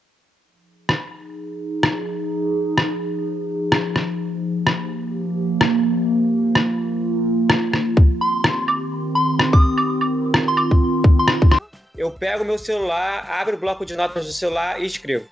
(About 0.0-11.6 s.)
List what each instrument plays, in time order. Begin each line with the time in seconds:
0.40 ambient pad F3 D#4 G#4
0.89 cross-stick
1.83 cross-stick
2.78 cross-stick
3.72 cross-stick
3.96 cross-stick
4.19 ambient pad A#3 G4
4.67 cross-stick
5.61 cross-stick
6.08 ambient pad F4
6.56 cross-stick
7.50 cross-stick
7.74 cross-stick
7.97 ambient pad D#3 C4 G4, kick
8.21 synth bell C6
8.44 cross-stick
8.68 claves
9.15 synth bell C6
9.39 cross-stick
9.53 synth bell D#6, kick
9.77 claves
9.86 ambient pad F4
10.01 claves
10.34 cross-stick
10.48 synth bell C6
10.57 claves
10.71 kick
11.04 kick
11.19 synth bell C6
11.28 cross-stick
11.42 kick
11.52 synth bell C6, cross-stick